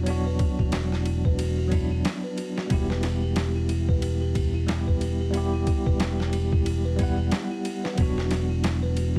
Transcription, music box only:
0.07 0.25 E4 medium
0.27 0.38 B4 medium
0.40 0.57 F#4 medium
0.59 0.71 F#4 medium
0.73 0.91 F#4 medium
0.92 1.04 E4 medium
1.05 1.24 E4 medium
1.25 1.37 B4 medium
1.38 1.56 F#4 medium
1.58 1.70 F#4 medium
1.72 1.90 F#4 medium
1.91 2.03 E4 medium
2.04 2.23 E4 medium
2.24 2.36 B4 medium
2.37 2.55 F#4 medium
2.56 2.69 F#4 medium
2.70 2.89 E4 medium
2.90 3.02 B4 medium
3.03 3.21 G4 medium
3.22 3.35 G4 medium
3.36 3.55 G4 medium
3.55 3.68 E4 medium
3.69 3.88 E4 medium
3.89 4.01 B4 medium
4.01 4.19 G4 medium
4.21 4.34 G4 medium
4.35 4.54 G4 medium
4.54 4.66 E4 medium
4.67 4.86 E4 medium
4.87 4.99 B4 medium
5.01 5.18 G4 medium
5.21 5.33 G4 medium
5.34 5.52 G4 medium
5.53 5.65 E4 medium
5.67 5.85 E4 medium
5.86 5.98 B4 medium
5.99 6.17 G4 medium
6.18 6.31 G4 medium
6.32 6.51 G4 medium
6.52 6.64 E4 medium
6.65 6.84 E4 medium
6.85 6.97 B4 medium
6.99 7.16 G4 medium
7.18 7.30 G4 medium
7.31 7.50 G4 medium
7.51 7.63 E4 medium
7.65 7.83 E4 medium
7.84 7.96 B4 medium
7.97 8.15 F#4 medium
8.16 8.29 F#4 medium
8.30 8.49 F#4 medium
8.50 8.62 E4 medium
8.63 8.82 E4 medium
8.82 8.95 B4 medium
8.96 9.14 F#4 medium

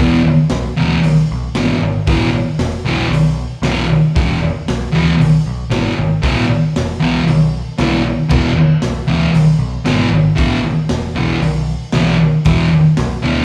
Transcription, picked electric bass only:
0.00 0.32 E1 medium
0.52 0.68 B1 medium
0.80 0.96 D2 medium
1.04 1.20 B1 medium
1.31 1.47 B1 medium
1.56 1.72 G#1 medium
1.82 1.98 G#1 medium
2.07 2.41 A1 medium
2.59 2.76 E1 medium
2.85 3.02 B1 medium
3.11 3.44 B1 medium
3.62 3.96 B1 medium
4.16 4.49 E1 medium
4.69 4.85 B1 medium
4.95 5.11 D2 medium
5.20 5.37 B1 medium
5.46 5.63 B1 loud
5.71 5.88 G#1 medium
5.99 6.15 G#1 medium
6.23 6.57 A1 medium
6.77 6.93 E1 medium
7.03 7.19 B1 medium
7.27 7.61 B1 medium
7.79 8.13 B1 medium
8.31 8.65 E1 medium
8.83 9.00 B1 medium
9.09 9.26 D2 medium
9.35 9.52 B1 medium
9.59 9.76 B1 medium
9.86 10.03 G#1 medium
10.12 10.29 G#1 loud
10.39 10.72 A1 medium
10.90 11.07 E1 medium
11.15 11.33 B1 medium
11.41 11.75 B1 medium
11.93 12.27 B1 medium
12.47 12.80 E1 medium
12.99 13.15 B1 medium
13.24 13.41 D2 medium

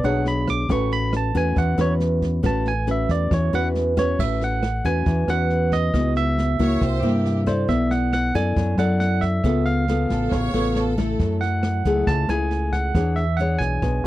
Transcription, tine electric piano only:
0.05 0.25 F#5 medium
0.28 0.48 B5 medium
0.50 0.70 D6 loud
0.72 0.92 C#6 medium
0.93 1.13 B5 loud
1.17 1.36 A5 medium
1.37 1.57 G#5 loud
1.58 1.79 F#5 medium
1.81 1.93 C#5 loud
2.46 2.66 A5 medium
2.68 2.88 G#5 loud
2.91 3.11 E5 medium
3.11 3.32 D5 medium
3.34 3.54 C#5 medium
3.55 3.68 F#5 loud
3.99 4.20 C#5 medium
4.20 4.42 E5 medium
4.44 4.87 F#5 loud
4.86 5.30 G#5 loud
5.30 5.74 F#5 loud
5.73 6.13 D#5 medium
6.17 7.51 E5 loud
7.47 7.70 C5 medium
7.69 7.91 E5 medium
7.91 8.12 F#5 medium
8.13 8.33 F#5 medium
8.35 8.80 G#5 loud
8.79 8.99 F#5 medium
9.00 9.23 F#5 medium
9.21 9.67 E5 medium
9.66 10.93 F5 medium
11.41 12.09 F#5 loud
12.07 12.30 A5 loud
12.30 12.74 G#5 loud
12.73 13.18 F#5 medium
13.16 13.39 E5 medium
13.37 13.60 F#5 loud
13.58 14.06 G#5 loud

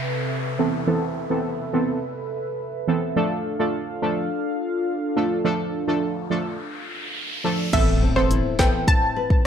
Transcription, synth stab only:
0.59 0.85 E3 medium
0.59 0.85 B3 medium
0.59 0.85 C4 medium
0.59 0.85 A4 medium
0.87 1.27 E3 medium
0.87 1.27 B3 medium
0.87 1.27 C4 medium
0.87 1.27 A4 loud
1.30 1.70 E3 medium
1.30 1.70 B3 medium
1.30 1.70 C4 medium
1.30 1.70 A4 medium
1.73 1.99 E3 medium
1.73 2.00 B3 medium
1.73 2.00 C4 medium
1.73 2.00 A4 medium
2.87 3.14 E3 medium
2.87 3.14 B3 medium
2.87 3.14 C4 medium
2.87 3.14 A4 medium
3.16 3.56 F3 medium
3.16 3.56 A3 medium
3.16 3.56 D4 medium
3.16 3.56 A4 loud
3.59 3.99 F3 medium
3.59 3.99 A3 medium
3.59 3.99 D4 medium
3.59 3.99 A4 medium
4.02 4.28 F3 medium
4.02 4.28 A3 medium
4.02 4.28 D4 medium
4.02 4.28 A4 medium
5.16 5.42 F3 medium
5.16 5.43 A3 medium
5.16 5.43 D4 medium
5.16 5.43 A4 medium
5.44 5.84 F3 medium
5.44 5.84 A3 medium
5.44 5.84 D4 medium
5.44 5.84 A4 loud
5.87 6.27 F3 medium
5.87 6.27 A3 medium
5.87 6.27 D4 medium
5.87 6.27 A4 medium
6.30 6.57 F3 medium
6.30 6.57 A3 medium
6.30 6.57 D4 medium
6.30 6.57 A4 medium
7.44 7.71 F3 medium
7.44 7.71 A3 medium
7.44 7.71 D4 medium
7.44 7.71 A4 medium
7.73 8.13 E3 medium
7.73 8.13 B3 medium
7.73 8.13 C4 medium
7.73 8.13 A4 loud
8.16 8.55 E3 medium
8.16 8.56 B3 medium
8.16 8.56 C4 medium
8.16 8.56 A4 medium
8.59 8.85 E3 medium
8.59 8.85 B3 medium
8.59 8.85 C4 medium
8.59 8.85 A4 medium

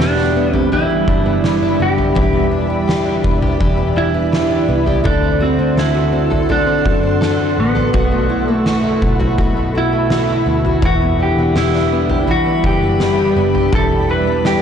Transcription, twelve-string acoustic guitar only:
0.00 0.71 E3 medium
0.00 0.35 B3 medium
0.00 0.17 D4 medium
0.00 0.53 G4 medium
0.18 1.07 D4 medium
0.36 0.89 B3 medium
0.54 0.71 G4 medium
0.72 2.14 E3 medium
0.72 1.43 G4 medium
0.90 1.25 B3 soft
1.08 1.62 D4 soft
1.26 1.79 B3 soft
1.44 1.97 G4 medium
1.62 2.51 D4 medium
1.80 2.32 B3 medium
1.98 2.14 G4 medium
2.15 3.59 E3 medium
2.15 2.86 G4 medium
2.33 2.69 B3 soft
2.51 3.05 D4 medium
2.70 3.23 B3 medium
2.88 3.41 G4 medium
3.05 3.96 D4 soft
3.24 3.76 B3 medium
3.42 3.60 G4 medium
3.60 5.12 E3 medium
3.60 4.31 G4 medium
3.77 4.13 B3 medium
3.96 4.50 D4 soft
4.14 4.67 B3 medium
4.32 4.85 G4 medium
4.51 5.26 D4 medium
4.68 5.12 B3 medium
4.86 5.04 G4 medium
5.04 6.48 D3 medium
5.04 5.77 A4 medium
5.23 5.58 C4 soft
5.40 5.94 F#4 medium
5.59 6.11 C4 medium
5.77 6.30 A4 medium
5.95 6.85 F#4 medium
6.13 6.65 C4 medium
6.30 6.49 A4 medium
6.49 7.93 D3 medium
6.49 7.21 A4 medium
6.66 7.02 C4 medium
6.86 7.39 F#4 medium
7.03 7.58 C4 soft
7.21 7.75 A4 medium
7.39 7.94 F#4 medium
7.75 7.93 A4 medium
7.93 9.37 B2 medium
7.93 8.65 F#4 medium
8.12 8.47 A3 soft
8.30 8.83 E4 medium
8.48 9.01 A3 medium
8.67 9.19 F#4 medium
8.84 9.75 E4 soft
9.02 9.55 A3 medium
9.20 9.37 F#4 medium
9.38 10.90 B2 medium
9.38 10.09 F#4 medium
9.57 9.91 A3 soft
9.75 10.28 E4 medium
9.93 10.45 A3 medium
10.11 10.64 F#4 medium
10.29 11.19 E4 medium
10.46 10.90 A3 medium
10.66 10.84 F#4 medium
10.84 12.27 E3 medium
11.02 11.37 B3 soft
11.19 11.74 D4 medium
11.38 11.91 B3 medium
11.56 12.09 G4 medium
11.74 12.63 D4 medium
11.93 12.45 B3 medium
12.10 12.28 G4 medium
12.28 13.72 E3 medium
12.46 12.81 B3 medium
12.64 13.18 D4 medium
12.82 13.35 B3 medium
13.00 13.53 G4 medium
13.18 14.09 D4 medium
13.36 13.90 B3 medium
13.54 13.72 G4 medium
13.73 14.62 E3 medium
13.73 14.44 G4 medium
13.91 14.26 B3 soft
14.09 14.62 D4 medium
14.27 14.62 B3 medium
14.45 14.62 G4 medium

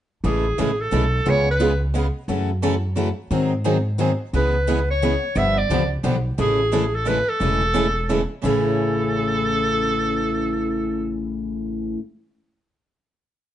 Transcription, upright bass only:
0.24 0.51 A1 medium
0.59 0.88 A1 medium
0.92 1.21 B1 medium
1.27 2.08 C#2 medium
2.28 3.10 F#2 medium
3.31 4.13 G#2 medium
4.33 5.15 C#2 medium
5.36 5.63 G1 medium
5.69 5.99 C#2 medium
6.04 6.33 B1 medium
6.38 7.20 A1 medium
7.41 8.23 E1 medium
8.44 11.95 A1 medium

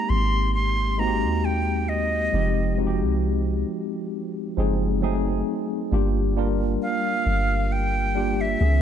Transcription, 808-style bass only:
0.10 1.25 G#1 loud
1.24 2.29 D#2 loud
2.34 3.04 F1 loud
3.03 3.65 C2 loud
4.58 5.43 F#1 loud
5.92 6.78 G1 loud
7.26 8.56 G1 loud
8.61 8.81 C#2 loud

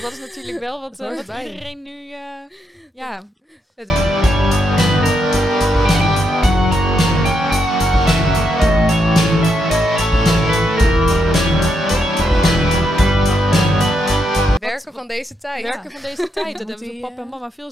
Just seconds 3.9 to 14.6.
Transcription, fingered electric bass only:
3.90 4.07 E1 medium
4.23 5.10 G1 medium
5.34 5.45 G1 medium
5.61 6.26 G1 medium
6.43 7.30 F#1 medium
7.51 7.63 F#1 medium
7.81 8.45 F#1 medium
8.62 9.49 A1 medium
9.71 9.82 A1 medium
9.99 10.64 A1 medium
10.80 11.67 E1 medium
11.91 12.02 E1 medium
12.19 12.83 E1 medium
12.99 13.86 G1 medium
14.10 14.20 G1 medium
14.36 14.57 G1 medium

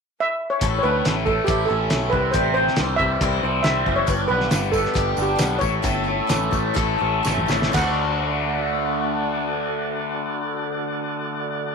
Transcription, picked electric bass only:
0.62 0.79 A1 medium
0.84 1.01 D2 medium
1.06 1.39 A1 medium
1.48 1.65 A1 medium
1.71 1.87 A1 medium
1.92 2.09 B1 medium
2.13 2.30 C2 medium
2.34 2.68 A1 medium
2.79 2.96 C2 medium
3.00 3.17 C2 medium
3.21 3.38 C2 loud
3.43 3.60 C2 medium
3.65 3.82 C2 medium
3.87 4.04 F#1 medium
4.08 4.25 G1 medium
4.30 4.47 B1 medium
4.52 4.86 G1 loud
4.96 5.13 G1 medium
5.18 5.35 G1 medium
5.39 5.57 B1 medium
5.62 5.79 A1 loud
5.84 6.20 G1 loud
6.31 6.49 A1 medium
6.52 6.71 A1 medium
6.76 6.95 A1 medium
7.02 7.20 A1 medium
7.26 7.45 A1 medium
7.49 7.69 A1 medium
7.74 11.74 D2 medium

